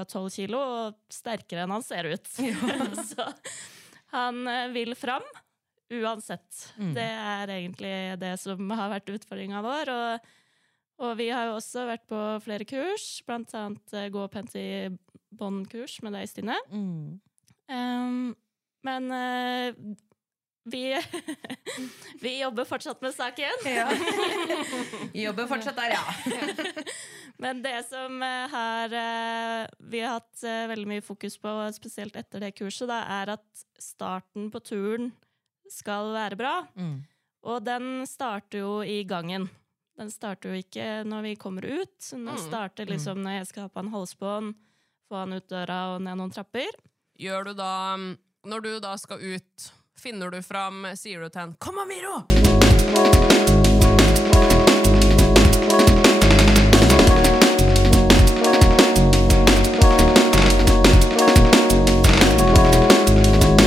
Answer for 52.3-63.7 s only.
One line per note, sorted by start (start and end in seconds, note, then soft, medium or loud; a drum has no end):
52.30 52.78 G#1 medium
52.30 52.40 G#3 loud
52.30 52.42 E4 medium
52.30 52.43 F#4 medium
52.30 52.44 C#5 loud
52.36 snare soft
52.42 52.92 G#3 medium
52.42 52.94 E4 medium
52.42 52.95 F#4 medium
52.42 kick medium
52.42 snare soft
52.42 closed hi-hat medium
52.42 ride medium
52.42 shaker medium
52.48 52.96 C#5 medium
52.62 snare loud
52.62 closed hi-hat medium
52.62 ride medium
52.71 kick loud
52.71 snare soft
52.71 shaker soft
52.79 closed hi-hat medium
52.79 ride medium
52.79 shaker medium
52.88 snare soft
52.93 53.77 G#3 loud
52.93 53.79 E4 medium
52.93 53.80 F#4 medium
52.93 closed hi-hat medium
52.93 ride medium
52.99 53.81 C#5 loud
53.05 snare medium
53.13 53.21 E1 loud
53.13 kick loud
53.13 snare soft
53.13 closed hi-hat medium
53.13 ride medium
53.13 shaker medium
53.22 snare soft
53.30 snare loud
53.30 closed hi-hat loud
53.30 ride medium
53.47 54.15 G#1 medium
53.47 closed hi-hat medium
53.47 open hi-hat medium
53.47 ride medium
53.47 shaker medium
53.64 snare soft
53.64 closed hi-hat medium
53.64 ride medium
53.79 54.29 G#3 medium
53.79 54.31 E4 medium
53.79 54.32 F#4 medium
53.79 kick medium
53.79 snare soft
53.79 closed hi-hat medium
53.79 ride medium
53.79 shaker medium
53.85 54.33 C#5 medium
53.99 snare loud
53.99 closed hi-hat loud
53.99 closed hi-hat medium
53.99 ride medium
54.08 snare medium
54.08 shaker soft
54.16 closed hi-hat medium
54.16 ride medium
54.16 shaker medium
54.25 snare soft
54.30 55.15 G#3 loud
54.30 55.16 E4 medium
54.30 kick loud
54.30 closed hi-hat medium
54.30 ride medium
54.34 55.17 F#4 medium
54.34 55.18 C#5 loud
54.42 snare medium
54.50 54.58 E1 loud
54.50 snare soft
54.50 closed hi-hat medium
54.50 ride medium
54.50 shaker medium
54.60 snare soft
54.67 snare loud
54.67 closed hi-hat loud
54.67 ride medium
54.84 55.52 G#1 medium
54.84 closed hi-hat medium
54.84 ride medium
54.84 shaker medium
54.94 snare soft
55.02 closed hi-hat loud
55.02 closed hi-hat medium
55.02 ride medium
55.11 snare soft
55.16 55.66 G#3 medium
55.16 55.68 E4 medium
55.16 55.69 F#4 medium
55.16 kick medium
55.16 snare soft
55.16 closed hi-hat medium
55.16 ride medium
55.16 shaker medium
55.22 55.70 C#5 medium
55.36 snare loud
55.36 closed hi-hat loud
55.36 closed hi-hat medium
55.36 ride medium
55.45 kick loud
55.45 snare soft
55.45 shaker soft
55.53 closed hi-hat medium
55.53 ride medium
55.53 shaker medium
55.62 snare soft
55.68 56.53 G#3 loud
55.68 56.54 E4 medium
55.68 56.55 F#4 medium
55.68 closed hi-hat loud
55.68 closed hi-hat medium
55.68 ride medium
55.74 56.56 C#5 loud
55.79 snare soft
55.79 snare medium
55.79 shaker soft
55.87 55.95 E1 loud
55.87 kick loud
55.87 snare soft
55.87 closed hi-hat medium
55.87 ride medium
55.87 shaker medium
55.96 snare soft
56.04 snare loud
56.04 closed hi-hat medium
56.04 closed hi-hat loud
56.04 ride medium
56.22 56.84 G#1 medium
56.22 snare loud
56.22 closed hi-hat medium
56.22 open hi-hat medium
56.22 ride medium
56.22 shaker medium
56.31 snare loud
56.31 closed hi-hat medium
56.39 snare loud
56.39 snare soft
56.39 closed hi-hat loud
56.39 closed hi-hat medium
56.39 ride medium
56.48 snare loud
56.48 closed hi-hat medium
56.56 snare loud
56.56 closed hi-hat medium
56.56 ride medium
56.56 shaker medium
56.65 snare soft
56.72 56.88 G#3 medium
56.72 56.88 E4 medium
56.72 56.89 F#4 medium
56.72 56.89 C#5 medium
56.72 snare loud
56.72 closed hi-hat loud
56.72 ride medium
56.82 56.92 B1 medium
56.82 snare medium
56.82 shaker soft
56.89 56.98 C#2 medium
56.89 57.05 G#3 medium
56.89 57.05 E4 medium
56.89 57.06 F#4 medium
56.89 57.06 C#5 medium
56.89 snare loud
56.89 closed hi-hat medium
56.89 ride medium
56.89 shaker medium
56.99 57.23 D#1 medium
56.99 snare loud
56.99 closed hi-hat medium
57.05 57.89 A#3 loud
57.05 57.91 D#4 medium
57.05 57.92 F#4 medium
57.05 kick loud
57.05 closed hi-hat loud
57.05 closed hi-hat medium
57.05 ride medium
57.11 57.93 C#5 loud
57.16 snare medium
57.24 57.33 D#1 loud
57.24 snare medium
57.24 closed hi-hat medium
57.24 ride medium
57.24 shaker medium
57.34 snare soft
57.42 snare loud
57.42 closed hi-hat loud
57.42 closed hi-hat medium
57.42 ride medium
57.59 58.26 F#1 medium
57.59 closed hi-hat medium
57.59 ride medium
57.59 shaker medium
57.68 snare soft
57.76 closed hi-hat loud
57.76 closed hi-hat medium
57.76 ride medium
57.85 snare soft
57.90 58.40 A#3 medium
57.90 58.42 D#4 medium
57.90 58.43 F#4 medium
57.90 kick medium
57.90 snare soft
57.90 closed hi-hat medium
57.90 ride medium
57.90 shaker medium
57.96 58.44 C#5 medium
58.10 snare loud
58.10 closed hi-hat loud
58.10 closed hi-hat medium
58.10 ride medium
58.19 kick loud
58.19 snare soft
58.19 shaker soft
58.27 closed hi-hat medium
58.27 ride medium
58.27 shaker medium
58.36 snare soft
58.41 59.26 A#3 loud
58.41 59.28 D#4 loud
58.41 59.29 F#4 medium
58.41 closed hi-hat medium
58.41 ride medium
58.47 59.30 C#5 loud
58.53 snare medium
58.61 58.70 D#1 loud
58.61 kick loud
58.61 snare medium
58.61 closed hi-hat medium
58.61 ride soft
58.61 shaker medium
58.71 snare soft
58.79 snare loud
58.79 closed hi-hat medium
58.79 closed hi-hat loud
58.79 ride medium
58.96 59.63 F#1 medium
58.96 closed hi-hat medium
58.96 open hi-hat medium
58.96 ride medium
58.96 shaker medium
59.13 snare soft
59.13 closed hi-hat medium
59.13 ride medium
59.27 59.77 A#3 medium
59.27 59.79 D#4 medium
59.27 59.80 F#4 medium
59.27 kick medium
59.27 snare soft
59.27 closed hi-hat medium
59.27 ride medium
59.27 shaker medium
59.33 59.81 C#5 medium
59.47 snare loud
59.47 closed hi-hat loud
59.47 closed hi-hat medium
59.47 ride medium
59.56 snare medium
59.56 shaker soft
59.64 closed hi-hat medium
59.64 ride soft
59.64 shaker medium
59.74 snare soft
59.78 60.63 A#3 loud
59.78 60.65 D#4 medium
59.78 60.66 F#4 loud
59.78 kick loud
59.78 closed hi-hat medium
59.78 ride medium
59.84 60.67 C#5 loud
59.91 snare medium
59.99 60.07 D#1 loud
59.99 snare soft
59.99 closed hi-hat medium
59.99 ride medium
59.99 shaker medium
60.08 snare soft
60.16 snare loud
60.16 closed hi-hat medium
60.16 ride medium
60.33 61.00 F#1 medium
60.33 snare medium
60.33 closed hi-hat medium
60.33 ride medium
60.33 shaker medium
60.38 snare medium
60.38 closed hi-hat medium
60.42 snare medium
60.42 closed hi-hat medium
60.46 snare medium
60.46 closed hi-hat medium
60.50 closed hi-hat medium
60.50 ride medium
60.59 snare soft
60.64 61.15 A#3 medium
60.64 61.16 D#4 medium
60.64 kick medium
60.64 snare soft
60.64 closed hi-hat medium
60.64 ride medium
60.64 shaker medium
60.68 61.17 F#4 medium
60.68 61.18 C#5 medium
60.84 snare loud
60.84 closed hi-hat medium
60.84 ride medium
60.93 kick loud
60.93 snare soft
60.93 shaker soft
61.01 closed hi-hat medium
61.01 ride medium
61.01 shaker medium
61.11 snare soft
61.16 62.01 A#3 loud
61.16 62.02 D#4 loud
61.16 62.03 F#4 medium
61.16 closed hi-hat medium
61.16 ride medium
61.22 62.04 C#5 loud
61.28 snare soft
61.28 snare medium
61.36 61.44 D#1 loud
61.36 kick loud
61.36 snare soft
61.36 closed hi-hat medium
61.36 ride medium
61.36 shaker medium
61.45 snare soft
61.53 snare loud
61.53 closed hi-hat medium
61.53 closed hi-hat loud
61.53 ride medium
61.70 62.32 F#1 medium
61.70 closed hi-hat medium
61.70 open hi-hat medium
61.70 ride medium
61.70 shaker medium
61.87 snare soft
61.87 closed hi-hat medium
61.87 ride medium
62.04 kick medium
62.04 snare medium
62.04 closed hi-hat medium
62.04 ride medium
62.04 shaker medium
62.09 snare medium
62.09 closed hi-hat medium
62.13 snare medium
62.13 closed hi-hat medium
62.17 62.36 A#3 medium
62.17 62.37 D#4 medium
62.17 snare medium
62.17 closed hi-hat medium
62.21 62.37 F#4 medium
62.21 62.38 C#5 medium
62.21 snare loud
62.21 closed hi-hat medium
62.21 ride medium
62.30 62.40 A#1 medium
62.30 snare medium
62.30 shaker soft
62.37 62.47 E1 medium
62.37 62.51 G#3 medium
62.37 62.54 E4 medium
62.37 62.54 F#4 medium
62.37 62.55 C#5 medium
62.37 closed hi-hat medium
62.37 ride medium
62.37 shaker medium
62.48 62.72 E1 medium
62.48 snare soft
62.53 63.37 G#3 loud
62.53 63.39 E4 loud
62.53 63.40 F#4 medium
62.53 kick loud
62.53 closed hi-hat medium
62.53 ride medium
62.59 63.41 C#5 loud
62.65 snare medium
62.73 62.81 E1 loud
62.73 snare soft
62.73 closed hi-hat medium
62.73 ride medium
62.73 shaker medium
62.82 snare soft
62.90 snare loud
62.90 closed hi-hat medium
62.90 ride medium
63.07 63.66 G#1 medium
63.07 closed hi-hat medium
63.07 ride medium
63.07 shaker medium
63.16 snare soft
63.24 closed hi-hat medium
63.24 ride medium
63.33 snare soft
63.38 63.66 G#3 medium
63.38 63.66 E4 medium
63.38 kick medium
63.38 snare soft
63.38 closed hi-hat medium
63.38 ride medium
63.38 shaker medium
63.43 63.66 F#4 medium
63.43 63.66 C#5 medium
63.59 snare loud
63.59 closed hi-hat medium
63.59 ride medium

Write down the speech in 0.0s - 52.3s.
12 kilo og sterkere enn han ser ut. så han eh, vil fram uansett. Det er egentlig det som har vært utfordringa vår. Og, og vi har jo også vært på flere kurs, blant annet eh, gå pent i bånd-kurs med deg, Stine. Um, men eh, vi, vi jobber fortsatt med saken. Jobber fortsatt der, ja. Men det som eh, har eh, vi har hatt eh, veldig mye fokus på, spesielt etter det kurset, da, er at starten på turen skal være bra. Og den starter jo i gangen. Den starter jo ikke når vi kommer ut. Den starter liksom når jeg skal ha på en halsbånd, få han ut døra og ned noen trapper. Gjør du da Når du da skal ut, finner du fram Sier du til henne 'Kom, Amiro!